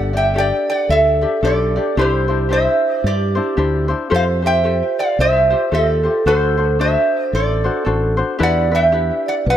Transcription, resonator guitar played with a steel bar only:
0.17 E5 G5
0.38 D5 G5
0.70 D5 F#5
0.90 A4 E5
1.45 A4 D5
1.99 G4 C5
2.53 C5 E5
2.96 D5
3.06 G4 D5
4.14 C5 F5
4.46 E5 G5
4.99 D5 F5
5.20 C5 E5
5.75 A4 D5
6.28 A4 C5
6.81 C5 E5
7.24 D5
7.35 A4 D5
8.43 D5 F#5
8.75 E5 G5
9.28 D5 F#5
9.50 B4 E5

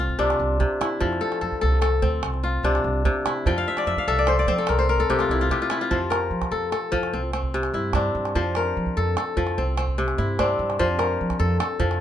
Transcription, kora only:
Already playing: C4 A4 D5
0.00 F4
0.19 C3 D4
0.60 C3
0.81 E4
1.00 F3
1.21 A4
1.41 A4
1.61 A4
1.82 A4
2.02 C4
2.43 F4
2.64 C3 D4
3.05 C3
3.26 E4
3.47 F3 G5
3.58 F5
3.68 E5
3.78 D5
3.87 E5
3.98 F5
4.08 A4 E5
4.19 D5
4.28 C5
4.39 D5
4.48 C4 C5
4.58 A4
4.69 A#4
4.79 C5
4.89 A#4
5.00 A4
5.10 C3 G4
5.20 F4
5.31 E4
5.41 F4
5.51 C3 G4
5.62 F4
5.71 E4
5.81 F4
5.91 F3 C5
6.10 A#4
6.52 A4
6.72 A4
6.92 F3
7.13 C4
7.33 C4
7.54 C3
7.74 E4
7.95 C4 D4
8.35 F3 C5
8.56 A#4
8.97 A4
9.18 A4
9.37 F3
9.58 C4
9.78 C4
9.98 C3
10.18 E4
10.39 C4 D4
10.79 F3 C5
10.99 A#4
11.39 A4
11.60 A4
11.80 F3

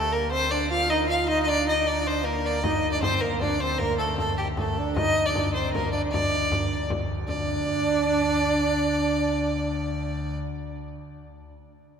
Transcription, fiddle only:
Already playing: A4
0.13 A#4
0.31 C5
0.51 D5
0.70 F5
0.90 D#5
1.09 F5
1.29 D#5
1.43 D#5
1.48 D5
1.69 D#5
1.87 D5
2.07 C5
2.25 A#4
2.46 D5
2.64 D#5
2.92 D5
3.02 C5
3.21 A#4
3.41 D5
3.60 C5
3.79 A#4
3.98 A4
4.17 A4
4.38 G4
4.58 A4
4.96 D#5
5.26 D5
5.54 C5
5.73 A#4
5.92 D5
6.11 D5
7.28 D5

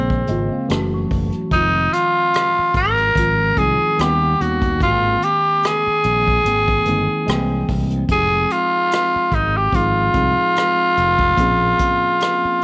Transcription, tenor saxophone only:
Already playing: C4
1.52 D#4
1.93 F4
2.76 A#4
3.59 G#4
4.00 G4
4.41 F#4
4.83 F4
5.24 G4
5.66 G#4
8.12 G#4
8.52 F4
9.35 D#4
9.57 G4
9.75 F4

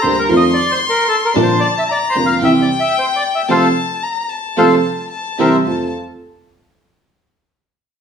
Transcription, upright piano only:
0.03 D2 D3 G3 A#3 G4
0.29 F2 D#3 F3 A3 C4 F4
1.35 A#1 A#2 D3 F3 A#3 F4
2.15 F1 F2 D3 F3 A#3 F4
2.42 C2 C3 E3 G3 E4
3.49 C3 F3 A3
4.57 C3 F3 A3
5.38 C3 E3 G3
5.66 F2 A3 C4 F4

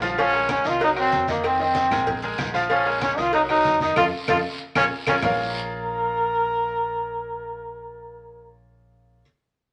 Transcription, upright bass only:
Already playing: A#1
0.65 C2
1.12 F2
1.91 A#1
2.39 A#1
3.18 C2
3.65 F2
3.97 F2
4.28 F2
4.75 A#1
5.07 A#1
5.23 A#1

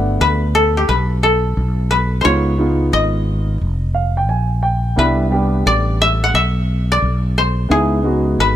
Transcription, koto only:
Already playing: G4
0.21 B4
0.55 A4
0.77 G4
0.89 B4
1.23 A4
1.91 B4
2.21 C5 C#5
2.93 D#5
4.99 B4
5.67 D5
6.02 E5
6.24 F#5
6.35 E5
6.92 D5
7.38 C5
7.71 G#4
8.40 B4

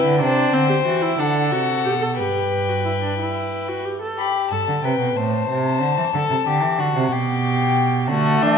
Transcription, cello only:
0.04 D3
0.20 C3
0.53 D3
0.85 E3
1.19 D3
1.52 C3
1.85 B2
2.19 G2
4.51 G2
4.68 D3
4.84 C3
5.00 B2
5.16 A2
5.49 C3
5.81 D3
5.98 E3
6.14 D3
6.30 C3
6.46 D3
6.63 E3
6.78 D3
6.95 C3
7.11 B2
8.09 D3
8.42 E3

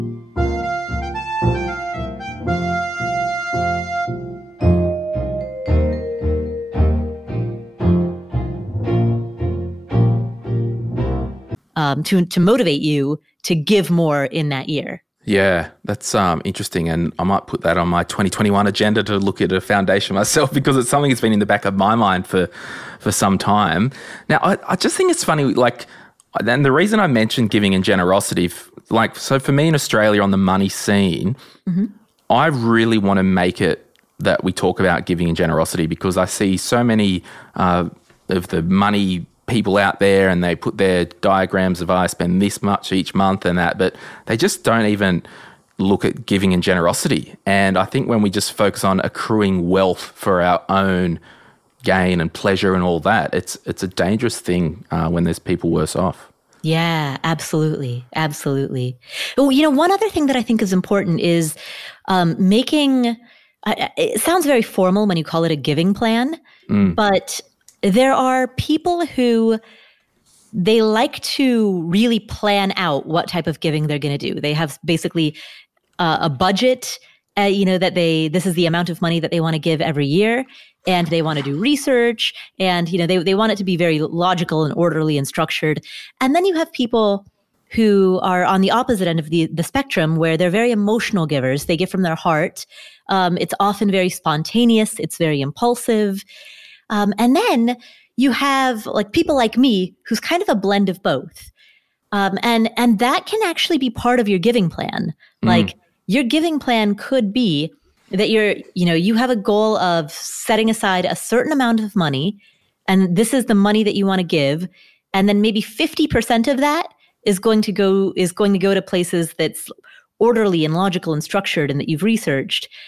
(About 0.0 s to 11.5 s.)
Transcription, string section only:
4.61 D#4 F4 G#4
5.13 D#4 F4 G#4
5.68 C4 D#4 A#4
6.21 C4 D#4 A#4
6.74 C4 D#4 G4
7.28 C4 D#4 G4
7.80 D#4 F4 G#4
8.32 D#4 F4 G#4
8.85 C#4 F4 A#4
9.38 C#4 F4 A#4
9.91 C#4 G4 A#4
10.43 C#4 G4 A#4
10.97 C4 E4 A#4
11.50 C4 E4 A#4

